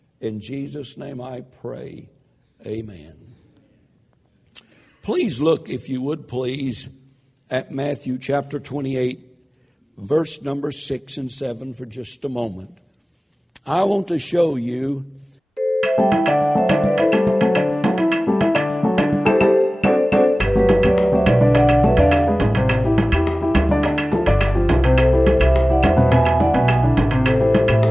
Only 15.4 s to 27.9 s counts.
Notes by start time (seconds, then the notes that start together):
15.57 A4 C5
15.83 C5 E5, high conga, high timbale, claves
15.98 G3 G4 A4 E5 G5, high conga
16.11 E3 E4 E5, high conga, high timbale, low timbale
16.26 D3 D4 D5 F#5, high conga, high timbale, claves
16.41 high conga
16.55 F#3 F#4 A4 C5 E5, high conga
16.69 D3 D4 D5, high conga, high timbale, low timbale, claves
16.84 B4 D5, high conga
16.98 E3 E4 A4 C5 E5, high conga, high timbale
17.12 G3 G4 A4, high conga, high timbale, claves
17.27 A4 C5, high conga, low timbale
17.41 F#3 F#4 A4, high conga, high timbale
17.55 D3 D4 D5, high conga, high timbale, claves
17.70 high conga
17.83 F#3 F#4 A4, high conga, high timbale, low timbale
17.98 E3 E4 E5, high timbale
18.12 high conga, high timbale, claves
18.27 G3 G4 A4, high conga
18.40 E3 E4 E5, high conga, high timbale, low timbale
18.54 D3 D4 D5, high conga, high timbale, claves
18.70 high conga
18.83 F#3 F#4 A4, high conga
18.98 D3 D4 D5, high conga, high timbale, low timbale, claves
19.13 high conga
19.25 E4 G4 A4 C5, high conga, high timbale, claves
19.40 E4 G4 A4 C5, high conga, high timbale, claves
19.84 C4 D4 F#4 A4 C5 D5, high conga, high timbale, claves
20.12 C4 D4 F#4 A4 C5 D5, high conga, high timbale, claves
20.40 G1 G4, high bongo, high conga, high timbale, claves
20.45 B4
20.55 F#3 F#4 G4 B4, high bongo, high conga
20.69 high bongo, high conga, high timbale, low timbale
20.83 D2 F#3 F#4 G4, high bongo, high conga, high timbale, claves
20.87 B4 D5
20.98 high bongo, high conga
21.12 F#3 F#4 G4 C5 E5, high conga
21.26 B1 B4 D5, high bongo, low bongo, high conga, high timbale, low timbale, claves
21.41 D3 D4 D5, high bongo, high conga
21.55 D3 D4 D5 F#5, high bongo, high conga, high timbale
21.69 high bongo, high conga, high timbale, claves
21.84 F#3 F#4 A4 B4 E5, high bongo, high conga, low timbale
21.97 E2 D3 D4 D5 F5, high bongo, high conga, high timbale
22.12 high bongo, high conga, high timbale, claves
22.27 G#3 G#4 B4, high conga
22.40 A1, high bongo, low bongo, high conga, high timbale, low timbale
22.55 C3 C4 C5, high bongo, high conga, high timbale
22.69 high bongo, high conga, high timbale, claves
22.84 E3 E4 G4, high bongo, high conga
22.98 high bongo, high conga, high timbale, low timbale
23.11 E2 E3 E4 G4, high bongo, high conga, high timbale, claves
23.26 high bongo, high conga
23.41 E3 E4 G4, high conga
23.54 D2, high bongo, low bongo, high conga, high timbale, low timbale, claves
23.69 D3 D4 D5, high bongo, high conga
23.83 D3 D4 D5, high bongo, high conga, high timbale
23.98 high bongo, high conga, high timbale, claves
24.12 F3 F4 A4, high bongo, high conga, low timbale
24.27 G1 D3 D4 D5, high bongo, high conga, high timbale
24.41 high bongo, high conga, high timbale, claves
24.55 F3 F4 G4, high conga
24.69 C2, high bongo, low bongo, high conga, high timbale, low timbale
24.84 C3 C4 C5, high bongo, high timbale
24.98 A4 C5, high bongo, high conga, high timbale, claves
25.12 E3 E4 G4 A4 C5, high bongo, high conga
25.26 high bongo, high conga, high timbale, low timbale
25.40 C2 E3 E4 G4 C5 E5, high bongo, high conga, high timbale, claves
25.55 high bongo, high conga
25.69 E3 E4 G4 D5 F#5, high conga
25.83 E2 C5 E5, high bongo, low bongo, high conga, high timbale, low timbale, claves
25.97 B2 B3 B4, high bongo, high conga
26.12 B2 B3 B4 E5 G#5, high bongo, high timbale
26.25 high bongo, high conga, high timbale, claves
26.40 D3 D4 E4 D5 F#5, high bongo, high conga, low timbale
26.54 B1 B2 B3 B4 E5 G#5, high bongo, high conga, high timbale
26.68 high bongo, high conga, high timbale, claves
26.83 D3 D4 E4, high conga
26.97 A1, high bongo, low bongo, high conga, high timbale, low timbale
27.11 C3 C4 C5, high bongo, high timbale
27.26 A4 C5, high bongo, high conga, high timbale, claves
27.40 E3 E4 G4 A4 C5, high bongo, high conga
27.54 high bongo, high conga, high timbale, low timbale
27.68 A2 E3 E4 G4 C5 E5, high bongo, high conga, high timbale, claves
27.82 A4 C5, high bongo, high conga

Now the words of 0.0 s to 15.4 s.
In Jesus' name I pray. Amen. Please look, if you would please, at Matthew chapter 28, verse number 6 and 7 for just a moment. I want to show you